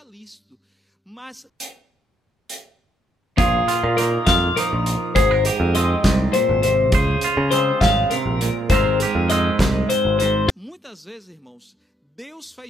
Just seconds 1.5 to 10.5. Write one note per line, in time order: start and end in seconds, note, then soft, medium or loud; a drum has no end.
1.60 closed hi-hat soft
2.49 closed hi-hat soft
3.38 3.61 A#1 medium
3.38 5.12 A#2 medium
3.38 3.96 F4 medium
3.38 5.15 G#4 medium
3.38 kick loud
3.38 closed hi-hat medium
3.68 4.27 F4 medium
3.68 closed hi-hat medium
3.84 4.17 A#2 medium
3.97 5.12 A#3 soft
3.97 4.57 D#4 medium
3.97 4.27 A#4 medium
3.97 closed hi-hat medium
4.27 4.49 F2 medium
4.27 5.13 F4 soft
4.27 4.56 F5 medium
4.27 kick medium
4.27 snare medium
4.27 closed hi-hat medium
4.57 5.13 F3 soft
4.57 5.13 D#4 soft
4.57 5.15 A#4 medium
4.57 closed hi-hat medium
4.73 4.95 A#1 medium
4.86 closed hi-hat medium
5.15 5.49 G#1 medium
5.15 6.04 G#2 medium
5.15 5.31 G#4 medium
5.15 5.45 C5 medium
5.15 kick medium
5.15 closed hi-hat medium
5.31 6.94 A#4 medium
5.45 6.90 G4 soft
5.45 5.75 G#4 medium
5.45 closed hi-hat medium
5.60 5.94 F2 medium
5.75 7.52 G#3 medium
5.75 6.97 C4 soft
5.75 6.34 D#5 medium
5.75 closed hi-hat medium
6.04 6.27 C2 medium
6.04 6.34 G#2 soft
6.04 kick medium
6.04 snare medium
6.04 closed hi-hat medium
6.33 6.64 A#2 medium
6.33 6.61 C5 medium
6.33 closed hi-hat soft
6.49 6.92 G#1 medium
6.63 6.94 C3 medium
6.63 6.92 C5 medium
6.63 closed hi-hat soft
6.92 7.15 C#2 medium
6.92 7.81 C#3 medium
6.92 7.52 G#4 medium
6.92 8.68 C5 medium
6.92 kick medium
6.92 closed hi-hat medium
7.21 8.68 F4 medium
7.21 closed hi-hat medium
7.37 7.71 C#3 medium
7.51 8.71 G#3 medium
7.51 8.68 C4 soft
7.51 7.81 C5 medium
7.51 closed hi-hat soft
7.81 8.04 G#1 medium
7.81 8.12 C#3 medium
7.81 8.11 F5 medium
7.81 kick medium
7.81 snare medium
7.81 closed hi-hat medium
8.10 8.41 C3 medium
8.10 8.70 A#4 medium
8.10 closed hi-hat soft
8.26 8.49 A#1 medium
8.41 8.71 A#2 medium
8.41 closed hi-hat soft
8.70 9.04 G#1 medium
8.70 10.19 G#2 medium
8.70 9.30 G#3 soft
8.70 9.30 C4 medium
8.70 9.01 G4 soft
8.70 9.00 C5 medium
8.70 kick medium
8.70 closed hi-hat medium
8.74 10.50 A#4 medium
9.00 10.46 G4 soft
9.00 9.30 G#4 medium
9.00 closed hi-hat medium
9.15 9.49 F2 medium
9.30 10.50 G#3 medium
9.30 10.46 C4 medium
9.30 9.89 D#5 medium
9.30 closed hi-hat medium
9.59 9.82 C2 medium
9.59 kick medium
9.59 snare medium
9.59 closed hi-hat medium
9.89 10.18 C5 medium
9.89 closed hi-hat soft
10.05 10.49 G#1 medium
10.19 10.49 G#2 medium
10.19 10.49 C5 medium
10.19 closed hi-hat soft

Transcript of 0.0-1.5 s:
lícito. Mas